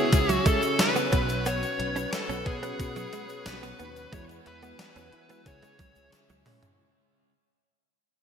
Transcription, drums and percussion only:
0.12 kick loud
0.12 closed hi-hat loud
0.12 shaker medium
0.29 closed hi-hat medium
0.29 shaker medium
0.46 kick loud
0.46 closed hi-hat medium
0.46 shaker medium
0.62 closed hi-hat medium
0.62 shaker soft
0.79 snare loud
0.79 closed hi-hat medium
0.79 tambourine medium
0.79 shaker medium
0.96 closed hi-hat medium
0.96 shaker soft
1.12 kick loud
1.12 closed hi-hat medium
1.12 shaker soft
1.29 closed hi-hat medium
1.29 shaker soft
1.46 closed hi-hat medium
1.46 shaker medium
1.63 closed hi-hat medium
1.63 shaker soft
1.80 closed hi-hat medium
1.96 closed hi-hat medium
1.96 shaker medium
2.13 snare loud
2.13 closed hi-hat medium
2.13 tambourine medium
2.13 shaker medium
2.30 closed hi-hat medium
2.30 shaker medium
2.46 kick medium
2.46 closed hi-hat medium
2.63 closed hi-hat medium
2.63 shaker soft
2.80 kick loud
2.80 closed hi-hat loud
2.80 shaker medium
2.96 closed hi-hat medium
2.96 shaker medium
3.13 closed hi-hat medium
3.13 shaker medium
3.29 closed hi-hat medium
3.29 shaker soft
3.46 snare loud
3.46 closed hi-hat medium
3.46 tambourine medium
3.46 shaker medium
3.63 closed hi-hat soft
3.63 shaker medium
3.79 closed hi-hat medium
3.79 shaker soft
3.96 closed hi-hat medium
3.96 shaker soft
4.13 kick loud
4.13 closed hi-hat medium
4.13 shaker medium
4.29 closed hi-hat medium
4.29 shaker medium
4.46 closed hi-hat medium
4.62 closed hi-hat medium
4.62 shaker medium
4.79 snare loud
4.79 closed hi-hat medium
4.79 tambourine medium
4.79 shaker medium
4.96 closed hi-hat medium
4.96 shaker medium
5.12 closed hi-hat medium
5.29 closed hi-hat medium
5.29 shaker soft
5.46 kick loud
5.46 closed hi-hat loud
5.46 shaker medium
5.62 closed hi-hat medium
5.62 shaker medium
5.79 kick medium
5.79 closed hi-hat medium
5.79 shaker medium
5.95 closed hi-hat medium
5.95 shaker soft
6.12 snare medium
6.12 closed hi-hat medium
6.12 shaker medium
6.30 closed hi-hat medium
6.30 shaker medium
6.45 mid tom loud
6.45 open hi-hat medium
6.45 shaker soft
6.63 closed hi-hat medium
6.63 floor tom loud
6.63 shaker soft

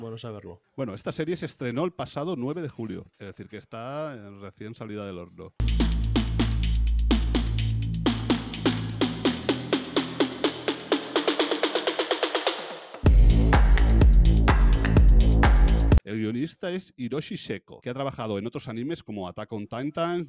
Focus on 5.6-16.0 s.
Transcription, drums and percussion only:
5.68 open hi-hat loud
5.80 snare soft
5.80 closed hi-hat soft
5.92 closed hi-hat medium
6.04 closed hi-hat soft
6.16 snare soft
6.16 open hi-hat medium
6.28 closed hi-hat soft
6.40 snare soft
6.40 closed hi-hat medium
6.51 closed hi-hat soft
6.63 open hi-hat loud
6.75 closed hi-hat soft
6.87 closed hi-hat medium
6.99 closed hi-hat soft
7.11 snare medium
7.11 open hi-hat medium
7.23 closed hi-hat soft
7.35 snare medium
7.35 closed hi-hat medium
7.47 closed hi-hat soft
7.59 open hi-hat loud
7.70 closed hi-hat soft
7.82 closed hi-hat medium
7.94 closed hi-hat soft
8.06 snare medium
8.06 open hi-hat loud
8.18 closed hi-hat soft
8.30 snare medium
8.30 closed hi-hat medium
8.42 closed hi-hat soft
8.54 open hi-hat loud
8.66 snare medium
8.66 closed hi-hat soft
8.78 closed hi-hat medium
8.89 closed hi-hat soft
9.01 snare medium
9.01 open hi-hat medium
9.13 closed hi-hat soft
9.25 snare medium
9.25 closed hi-hat medium
9.37 closed hi-hat soft
9.49 snare medium
9.49 open hi-hat loud
9.61 closed hi-hat soft
9.73 snare medium
9.73 closed hi-hat medium
9.85 closed hi-hat soft
9.97 snare medium
9.97 open hi-hat loud
10.08 closed hi-hat soft
10.20 snare medium
10.20 closed hi-hat medium
10.32 closed hi-hat soft
10.44 snare medium
10.44 open hi-hat loud
10.56 closed hi-hat soft
10.68 snare medium
10.68 closed hi-hat medium
10.80 closed hi-hat soft
10.92 snare medium
10.92 open hi-hat medium
11.04 closed hi-hat soft
11.16 snare medium
11.16 closed hi-hat medium
11.28 snare medium
11.28 closed hi-hat soft
11.39 snare loud
11.39 open hi-hat loud
11.51 snare medium
11.51 closed hi-hat soft
11.63 snare loud
11.63 closed hi-hat medium
11.75 snare medium
11.75 closed hi-hat soft
11.87 snare loud
11.87 open hi-hat loud
11.99 snare medium
12.11 snare loud
12.11 closed hi-hat medium
12.23 snare medium
12.23 closed hi-hat soft
12.35 snare loud
12.35 open hi-hat loud
12.47 snare loud
12.47 closed hi-hat soft
12.59 high tom medium
12.70 high tom medium
12.94 mid tom medium
13.06 kick loud
13.06 closed hi-hat medium
13.06 crash loud
13.06 cabasa soft
13.18 closed hi-hat soft
13.18 cabasa soft
13.30 open hi-hat loud
13.30 cabasa medium
13.42 closed hi-hat soft
13.42 cabasa soft
13.54 kick loud
13.54 clap loud
13.54 closed hi-hat medium
13.54 cabasa soft
13.66 closed hi-hat soft
13.66 cabasa soft
13.78 finger snap medium
13.78 open hi-hat medium
13.78 cabasa medium
13.90 closed hi-hat soft
13.90 cabasa soft
14.01 kick loud
14.01 closed hi-hat medium
14.01 cabasa soft
14.13 closed hi-hat soft
14.13 cabasa soft
14.25 open hi-hat loud
14.25 cabasa medium
14.37 closed hi-hat soft
14.37 cabasa soft
14.49 kick loud
14.49 clap loud
14.49 closed hi-hat medium
14.49 cabasa soft
14.61 closed hi-hat soft
14.61 cabasa soft
14.73 open hi-hat medium
14.73 cabasa medium
14.85 finger snap medium
14.85 closed hi-hat soft
14.85 cabasa soft
14.97 kick loud
14.97 closed hi-hat medium
14.97 cabasa soft
15.09 closed hi-hat soft
15.09 cabasa soft
15.20 open hi-hat loud
15.20 cabasa medium
15.32 closed hi-hat soft
15.32 cabasa soft
15.44 kick loud
15.44 clap loud
15.44 closed hi-hat medium
15.44 cabasa soft
15.56 closed hi-hat soft
15.56 cabasa soft
15.68 open hi-hat loud
15.68 cabasa medium
15.80 closed hi-hat soft
15.80 cabasa soft
15.92 kick loud
15.92 closed hi-hat medium
15.92 cabasa soft

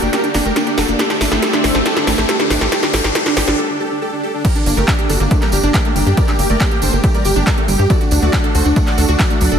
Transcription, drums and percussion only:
0.02 closed hi-hat soft
0.02 tambourine soft
0.13 snare medium
0.13 closed hi-hat medium
0.13 tambourine soft
0.24 closed hi-hat soft
0.24 tambourine soft
0.34 snare medium
0.34 open hi-hat loud
0.34 tambourine medium
0.45 closed hi-hat soft
0.56 snare medium
0.56 closed hi-hat medium
0.56 tambourine soft
0.67 closed hi-hat soft
0.78 snare medium
0.78 open hi-hat loud
0.78 tambourine medium
0.89 closed hi-hat soft
0.89 tambourine soft
0.99 snare medium
0.99 closed hi-hat medium
0.99 tambourine soft
1.10 snare medium
1.10 closed hi-hat soft
1.10 tambourine soft
1.21 snare medium
1.21 open hi-hat loud
1.21 tambourine medium
1.31 snare medium
1.31 closed hi-hat soft
1.31 tambourine soft
1.42 snare loud
1.42 closed hi-hat loud
1.42 tambourine soft
1.53 snare medium
1.53 closed hi-hat soft
1.64 snare loud
1.64 open hi-hat loud
1.64 tambourine medium
1.75 snare medium
1.75 closed hi-hat soft
1.75 tambourine soft
1.86 snare loud
1.86 closed hi-hat loud
1.86 tambourine soft
1.96 snare medium
1.96 closed hi-hat soft
1.96 tambourine soft
2.07 snare loud
2.07 open hi-hat loud
2.07 tambourine medium
2.18 snare medium
2.18 closed hi-hat soft
2.18 tambourine soft
2.29 snare loud
2.29 closed hi-hat loud
2.29 tambourine soft
2.40 snare medium
2.40 closed hi-hat soft
2.50 snare loud
2.50 open hi-hat loud
2.50 tambourine medium
2.60 snare medium
2.60 closed hi-hat soft
2.60 tambourine soft
2.72 snare loud
2.72 closed hi-hat loud
2.72 tambourine medium
2.83 snare medium
2.83 closed hi-hat soft
2.83 tambourine soft
2.93 snare loud
2.93 open hi-hat loud
2.93 tambourine medium
3.04 snare medium
3.04 closed hi-hat soft
3.04 tambourine soft
3.15 snare loud
3.15 closed hi-hat loud
3.15 tambourine medium
3.26 snare medium
3.26 closed hi-hat soft
3.26 tambourine soft
3.37 snare loud
3.37 open hi-hat loud
3.37 tambourine medium
3.48 snare medium
3.48 closed hi-hat soft
3.48 tambourine soft
4.45 kick loud
4.45 closed hi-hat loud
4.45 tambourine medium
4.45 crash loud
4.56 closed hi-hat soft
4.56 tambourine soft
4.66 open hi-hat loud
4.66 tambourine medium
4.77 closed hi-hat soft
4.77 tambourine soft
4.88 kick loud
4.88 clap loud
4.88 closed hi-hat loud
4.88 tambourine medium
4.99 closed hi-hat soft
5.09 open hi-hat loud
5.09 tambourine medium
5.20 closed hi-hat soft
5.20 tambourine soft
5.31 kick loud
5.31 closed hi-hat loud
5.31 tambourine medium
5.42 clap soft
5.42 closed hi-hat soft
5.42 tambourine soft
5.52 open hi-hat loud
5.52 tambourine loud
5.63 closed hi-hat soft
5.63 tambourine soft
5.74 kick loud
5.74 clap loud
5.74 closed hi-hat loud
5.74 tambourine medium
5.85 closed hi-hat soft
5.96 open hi-hat loud
5.96 tambourine loud
6.07 closed hi-hat soft
6.07 tambourine soft
6.17 kick loud
6.17 closed hi-hat loud
6.17 tambourine medium
6.28 clap soft
6.28 closed hi-hat soft
6.28 tambourine soft
6.39 open hi-hat loud
6.39 tambourine medium
6.50 closed hi-hat soft
6.50 tambourine soft
6.60 kick loud
6.60 clap loud
6.60 closed hi-hat medium
6.60 tambourine medium
6.71 closed hi-hat soft
6.82 open hi-hat loud
6.82 tambourine loud
6.93 closed hi-hat soft
6.93 tambourine soft
7.04 kick loud
7.04 closed hi-hat loud
7.04 tambourine medium
7.14 closed hi-hat soft
7.14 tambourine soft
7.25 open hi-hat loud
7.25 tambourine loud
7.36 closed hi-hat soft
7.36 tambourine soft
7.47 kick loud
7.47 clap loud
7.47 closed hi-hat medium
7.58 closed hi-hat soft
7.68 open hi-hat loud
7.68 tambourine medium
7.79 closed hi-hat soft
7.79 tambourine soft
7.90 kick loud
7.90 closed hi-hat medium
7.90 tambourine medium
8.01 closed hi-hat soft
8.01 tambourine soft
8.11 open hi-hat loud
8.11 tambourine loud
8.22 closed hi-hat soft
8.22 tambourine soft
8.33 kick loud
8.33 clap loud
8.33 closed hi-hat medium
8.33 tambourine soft
8.44 closed hi-hat soft
8.55 open hi-hat loud
8.55 tambourine medium
8.66 closed hi-hat soft
8.66 tambourine soft
8.76 kick loud
8.76 closed hi-hat medium
8.76 tambourine medium
8.87 clap soft
8.87 closed hi-hat soft
8.87 tambourine soft
8.98 open hi-hat loud
8.98 tambourine medium
9.09 closed hi-hat soft
9.09 tambourine soft
9.19 kick loud
9.19 clap loud
9.19 closed hi-hat medium
9.19 tambourine medium
9.30 closed hi-hat soft
9.41 open hi-hat loud
9.41 tambourine medium
9.52 closed hi-hat soft
9.52 tambourine soft

